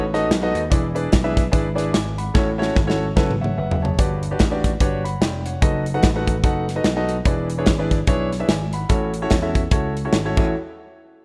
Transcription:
Already playing: slap bass A1
0.14 grand piano D#4 F#4 A4 B4 D#5, snare, closed hi-hat
0.30 slap bass B1, snare, closed hi-hat
0.42 grand piano D#4 F#4 A4 B4 D#5
0.54 slap bass D#2, closed hi-hat
0.70 slap bass E1, grand piano E3 D4 E4 G#4 B4 D5, kick, closed hi-hat
0.95 grand piano D4 E4 G#4 B4 D5, closed hi-hat
1.12 slap bass B1, kick, snare, closed hi-hat
1.24 grand piano D4 E4 G#4 B4 E5
1.37 kick, snare, closed hi-hat
1.52 slap bass G#1, grand piano D4 E4 G#4 B4 D5, kick, closed hi-hat
1.75 grand piano D4 E4 G#4 B4 D5, snare, closed hi-hat
1.93 slap bass G#1, grand piano G#5 D6, snare, closed hi-hat
2.18 grand piano F#5 B5, closed hi-hat
2.34 slap bass A1, grand piano A2 C#4 E4 F#4 A4 C#5, kick, snare
2.58 grand piano C#4 E4 F#4 A4 C#5, snare
2.75 slap bass G#1, kick, snare
2.87 grand piano C#4 E4 F#4 A4 C#5, snare
3.16 slap bass F#1, grand piano C#4 E4 F#4 A4 B4, kick, snare
3.31 mid tom
3.41 grand piano C#5 E5 F#5, mid tom
3.58 slap bass F#1, grand piano B4 E5 F#5
3.71 floor tom
3.82 grand piano G#4 C#5 A5, floor tom
3.99 slap bass G1, grand piano G2 D4 F#4 G4 B4 D5, kick, closed hi-hat
4.23 closed hi-hat
4.31 grand piano D4 F#4 G4 B4 D5
4.39 slap bass A1, kick, snare, closed hi-hat
4.51 grand piano D4 F#4 G4 B4 D5
4.64 kick, snare, closed hi-hat
4.80 slap bass G1, grand piano D4 F#4 G4 B4 C#5, kick, closed hi-hat
5.04 grand piano F#5 B5, closed hi-hat
5.21 slap bass F1, grand piano D5 G5, snare, closed hi-hat
5.45 grand piano C#5 F#5, closed hi-hat
5.62 slap bass F#1, grand piano D#4 F#4 A4 B4 D#5, kick, closed hi-hat
5.86 closed hi-hat
5.94 grand piano D#4 F#4 A4 B4 F#5
6.03 slap bass A1, kick, snare, closed hi-hat
6.15 grand piano D#4 F#4 A4 B4 F#5
6.28 kick, closed hi-hat
6.43 slap bass F#1, grand piano D#4 F#4 A4 B4 F#5, kick, closed hi-hat
6.69 snare, closed hi-hat
6.76 grand piano D#4 F#4 A4 B4 D#5
6.84 slap bass B1, snare, closed hi-hat
6.96 grand piano D#4 F#4 A4 B4 D#5
7.09 closed hi-hat
7.25 slap bass E1, grand piano E3 D4 E4 G#4 B4 D5, kick, closed hi-hat
7.50 closed hi-hat
7.58 grand piano D4 E4 G#4 B4 C#5
7.66 slap bass G#1, kick, snare, closed hi-hat
7.79 grand piano D4 E4 G#4 B4 D5
7.91 kick, snare, closed hi-hat
8.07 slap bass B1, grand piano D4 E4 G#4 B4 C#5, kick, closed hi-hat
8.32 snare, closed hi-hat
8.39 grand piano D4 E4 G#4 B4 E5
8.48 slap bass G#1, grand piano D5 G#5, snare, closed hi-hat
8.73 grand piano F#5 B5, closed hi-hat
8.89 slap bass A1, grand piano A2 C#4 E4 F#4 A4 C#5, kick, closed hi-hat
9.14 closed hi-hat
9.22 grand piano C#4 E4 F#4 A4 C#5
9.30 slap bass E2, kick, snare, closed hi-hat
9.42 grand piano C#4 E4 F#4 A4 E5
9.55 kick, closed hi-hat
9.71 slap bass C#2, grand piano C#4 E4 F#4 A4 C#5, kick, closed hi-hat
9.97 closed hi-hat
10.05 grand piano C#4 E4 F#4 A4 C#5
10.13 slap bass G#1, snare, closed hi-hat
10.25 grand piano C#4 E4 F#4 A4 C#5
10.37 slap bass A1, grand piano A1 E4 F#4 A4 C#5, kick, crash

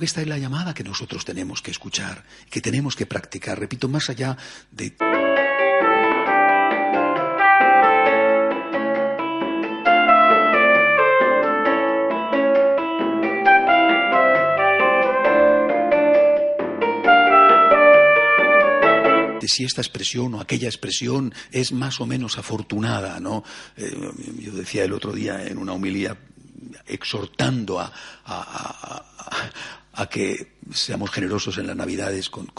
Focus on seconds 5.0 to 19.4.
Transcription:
Already playing: nylon-string guitar E3 G3 C#4 E4, cuban tres E4, trumpet A4
5.13 upright bass E2, nylon-string guitar G3 C#4 E4, trumpet C#5, maracas
5.36 cuban tres C#4, muted nylon-string guitar stroke, high bongo, high conga, maracas
5.59 cuban tres G4, high bongo, high conga, maracas
5.80 upright bass C2, nylon-string guitar E3 G3 C#4 E4, trumpet A4, high bongo, high conga, maracas
6.03 cuban tres E4, maracas
6.12 low bongo
6.25 nylon-string guitar C3 E3 G3 D4 E4, trumpet G4, high bongo, high conga, maracas
6.48 cuban tres E4, high bongo, high conga, maracas
6.70 nylon-string guitar E3 G3 D4 E4, cuban tres G4, high bongo, high conga, maracas
6.92 upright bass C2, nylon-string guitar E3 G3 D4 E4, trumpet F4, cuban tres C5, high conga, maracas
7.14 trumpet E4, muted nylon-string guitar stroke, high bongo, high conga, low conga, maracas
7.38 cuban tres G4, trumpet G4, high bongo, high conga, maracas
7.60 upright bass A1, nylon-string guitar E3 G3 D4 E4, cuban tres C4, high bongo, low bongo, high conga, maracas
7.82 trumpet A4, high bongo, high conga, maracas
8.05 nylon-string guitar E3 A3 C#4 E4, cuban tres C#4, high bongo, high conga, maracas
8.28 high bongo, high conga, maracas
8.50 nylon-string guitar E3 A3 C#4 E4, cuban tres E4, high bongo, high conga, maracas
8.72 upright bass C#2, nylon-string guitar A3 C#4 E4, cuban tres C#4, high conga, maracas
8.94 muted nylon-string guitar stroke, high bongo, high conga, maracas
9.18 upright bass C#2, cuban tres E4, high bongo, high conga, maracas
9.40 upright bass D2, nylon-string guitar E3 A3 C#4 E4, high bongo, low bongo, high conga, maracas
9.63 cuban tres A4, high bongo, maracas
9.85 nylon-string guitar D3 A3 C4 F4, trumpet F5, high bongo, high conga, maracas
10.07 cuban tres F4, trumpet E5, high bongo, high conga, maracas
10.30 nylon-string guitar D3 A3 C4 F4, cuban tres A4, high bongo, high conga, maracas
10.53 upright bass A1, nylon-string guitar A3 C4 F4, trumpet D5, cuban tres D5, high conga, maracas
10.74 muted nylon-string guitar stroke, high bongo, high conga, low conga, maracas
10.98 cuban tres A4, trumpet C5, high bongo, high conga, maracas
11.20 upright bass A1, nylon-string guitar D3 A3 C4 F4, cuban tres D4, high bongo, low bongo, high conga, maracas
11.43 trumpet A4, high bongo, high conga, maracas
11.64 nylon-string guitar E3 A3 C#4 E4, cuban tres C#4, high bongo, maracas
11.88 high bongo, high conga, maracas
12.10 nylon-string guitar E3 A3 C#4 E4, cuban tres E4, high bongo, high conga, maracas
12.32 upright bass E2, nylon-string guitar A3 C#4 E4, cuban tres C#4, high conga, maracas
12.55 muted nylon-string guitar stroke, high bongo, high conga, maracas
12.77 upright bass D2, cuban tres E4, high bongo, high conga, maracas
12.99 upright bass C2, nylon-string guitar E3 A3 C#4 E4, high bongo, low bongo, high conga, maracas
13.23 cuban tres G4, high bongo, maracas
13.45 nylon-string guitar C3 E3 G3 C4 E4, trumpet G5, high bongo, high conga, maracas
13.67 cuban tres E4, trumpet F5, high bongo, high conga, maracas
13.89 nylon-string guitar E3 G3 C4 E4, cuban tres G4, high bongo, high conga, maracas
14.12 upright bass G2, nylon-string guitar E3 G3 C4 E4, cuban tres C5, trumpet E5, high conga, maracas
14.34 muted nylon-string guitar stroke, high bongo, high conga, low conga, maracas
14.57 cuban tres G4, trumpet D5, high bongo, maracas
14.79 upright bass D2, nylon-string guitar E3 G3 C4 E4, cuban tres C4, high bongo, low bongo, high conga, maracas
15.01 trumpet C5, high bongo, high conga, maracas
15.24 nylon-string guitar D3 F3 A3 D4 E4, cuban tres D4, high bongo, maracas
15.47 high bongo, high conga, maracas
15.69 nylon-string guitar F3 A3 D4 E4, cuban tres F4, high bongo, high conga, maracas
15.91 upright bass A1, nylon-string guitar F3 A3 D4 E4, cuban tres D4, maracas
16.14 muted nylon-string guitar stroke, high bongo, high conga, maracas
16.36 upright bass A1, high bongo, high conga, maracas
16.59 upright bass G1, nylon-string guitar F3 A3 D4 E4, high bongo, low bongo, high conga, maracas
16.81 cuban tres A#4, high bongo, high conga, maracas
17.03 nylon-string guitar D3 G3 A#3 D4 G4, trumpet F5, high bongo, maracas
17.26 cuban tres G4, trumpet E5, high bongo, high conga, maracas
17.48 nylon-string guitar G3 A#3 D4 G4, cuban tres A#4, high bongo, high conga, maracas
17.71 upright bass D2, nylon-string guitar G3 A#3 D4 G4, cuban tres D5, trumpet D5, high conga, maracas
17.93 muted nylon-string guitar stroke, high bongo, high conga, low conga, maracas
18.15 cuban tres A#4, high bongo, high conga, maracas
18.37 upright bass A1, nylon-string guitar G3 A#3 D4 G4, cuban tres D4, high bongo, low bongo, high conga, maracas
18.60 trumpet C#5, high bongo, high conga, maracas
18.82 upright bass A1, nylon-string guitar E3 A3 C#4, cuban tres C#4 E4 A4, trumpet E5, high bongo, low conga, maracas
19.04 upright bass A1, nylon-string guitar E3 A3 C#4, cuban tres C#4 E4 A4, trumpet E5, high bongo, low conga, maracas

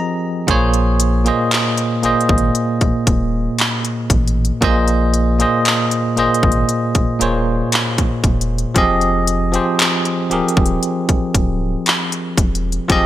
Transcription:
Already playing: tine electric piano F3 C4 G4 G#4 A#4 D#5 A#5
0.47 sub bass A#1, tine electric piano A#2 A#3 G#4 C5 C#5, kick, closed hi-hat
0.74 closed hi-hat
1.00 closed hi-hat
1.25 tine electric piano A#2 A#3 G#4 C5 D#5, closed hi-hat
1.51 clap, closed hi-hat
1.77 closed hi-hat
2.02 sub bass G#1, tine electric piano A#2 A#3 G#4 C5 D#5, closed hi-hat
2.21 closed hi-hat
2.29 sub bass G#1, kick
2.38 closed hi-hat
2.55 closed hi-hat
2.81 sub bass D#1, kick, closed hi-hat
3.07 sub bass D#1, kick, closed hi-hat
3.58 clap, closed hi-hat
3.85 closed hi-hat
4.10 sub bass A1, kick, closed hi-hat
4.28 closed hi-hat
4.45 closed hi-hat
4.61 sub bass A#1, tine electric piano A#2 A#3 G#4 C5 D#5, kick, closed hi-hat
4.88 closed hi-hat
5.14 closed hi-hat
5.39 tine electric piano A#2 A#3 G#4 C5 D#5, closed hi-hat
5.65 clap, closed hi-hat
5.91 closed hi-hat
6.16 sub bass G#1, tine electric piano A#2 A#3 G#4 C5 D#5, closed hi-hat
6.34 closed hi-hat
6.43 sub bass G#1, kick
6.52 closed hi-hat
6.69 closed hi-hat
6.95 sub bass D#1, kick, closed hi-hat
7.19 sub bass D#1, tine electric piano A#2 A#3 G#4 C5 C#5, closed hi-hat
7.72 clap, closed hi-hat
7.98 kick, closed hi-hat
8.24 sub bass E1, kick, closed hi-hat
8.41 closed hi-hat
8.58 closed hi-hat
8.74 sub bass F1, tine electric piano F3 C4 G4 G#4 D#5, kick, closed hi-hat
9.01 closed hi-hat
9.27 closed hi-hat
9.52 tine electric piano F3 C4 G4 G#4 C5, closed hi-hat
9.79 clap, closed hi-hat
10.05 closed hi-hat
10.30 sub bass D#1, tine electric piano F3 C4 G4 G#4 A#4, closed hi-hat
10.48 closed hi-hat
10.57 sub bass D#1, kick
10.66 closed hi-hat
10.83 closed hi-hat
11.09 sub bass D1, kick, closed hi-hat
11.35 sub bass D1, kick, closed hi-hat
11.86 clap, closed hi-hat
12.12 closed hi-hat
12.38 sub bass E1, kick, closed hi-hat
12.55 closed hi-hat
12.72 closed hi-hat
12.88 sub bass F1, tine electric piano F3 C4 G4 G#4 D#5, kick, closed hi-hat

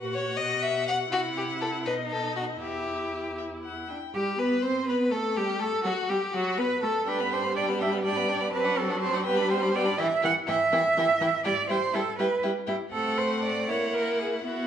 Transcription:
Already playing: cello A#2, viola F#4, violin F#5
0.14 violin C#5
0.37 cello B2, violin D#5
0.63 violin E5
0.88 violin F#5
1.11 cello C3, viola E4, violin F#4
1.37 violin G4
1.62 violin A4
1.85 cello B2, viola D#4, violin B4 D#5
2.11 violin A4
2.36 violin F#4
2.62 cello E2, viola E4, violin G4 E5
3.38 violin E5
3.63 violin F#5
3.89 cello D4, violin G5
4.14 viola G3, violin G4, cello G4
4.38 viola B3, cello B4, violin B4
4.62 viola C4, violin C5, cello C5
4.87 viola B3, violin B4, cello B4
5.12 viola A3, violin A4, cello A4
5.37 viola G3, violin G4, cello G4
5.60 viola A3, violin A4, cello A4
5.84 viola F#3, violin F#4, cello F#4
6.09 viola G3, violin G4, cello G4
6.34 viola F#3, violin F#4, cello F#4
6.58 viola B3, violin B4, cello B4
6.81 viola A3, violin A4, cello A4
7.06 viola G3, violin D4 G5, cello B4
7.18 violin B3 B5
7.30 violin D4 G5, cello C5
7.42 violin B3 B5
7.54 violin D4 G5, cello D5
7.67 violin B3 B5
7.79 violin D4 G5, cello E5
7.91 violin B3 B5
8.03 violin D4 G5, cello D5
8.16 violin B3 B5
8.28 violin D4 G5
8.39 violin B3 B5
8.52 viola F#3, violin C4 A5, cello B4
8.64 violin D4 F#5
8.76 violin C4 A5, cello A4
8.88 violin D4 F#5
9.00 violin C4 A5, cello C5
9.13 violin D4 F#5
9.24 viola G3, violin B3 G5, cello B4
9.36 violin D4 B5
9.48 violin B3 G5, cello C5
9.61 violin D4 B5
9.72 violin B3 G5, cello D5
9.85 violin D4 B5
9.97 viola E3, violin E4 G5, cello E5
10.22 viola E3, violin E4 G5, cello F#5
10.47 viola E3, violin E4 G5, cello E5
10.72 viola E3, violin E4 G5
10.97 viola E3, violin E4 G5
11.21 viola E3, violin E4 G5
11.44 viola G3, violin E4 G5, cello D5
11.69 viola G3, violin E4 G5, cello C5
11.94 viola G3, violin E4 G5, cello A4
12.18 viola G3, violin E4 G5, cello B4
12.43 viola G3, violin E4 G5
12.67 viola G3, violin E4 G5, cello E4
12.91 viola A3, violin C4 F#5, cello A4
13.18 cello C5
13.43 cello D5
13.67 viola A#3, violin E4 F#5, cello C#5
13.94 cello A#4
14.20 cello G#4
14.45 viola B3, violin E4 F#5, cello F#4

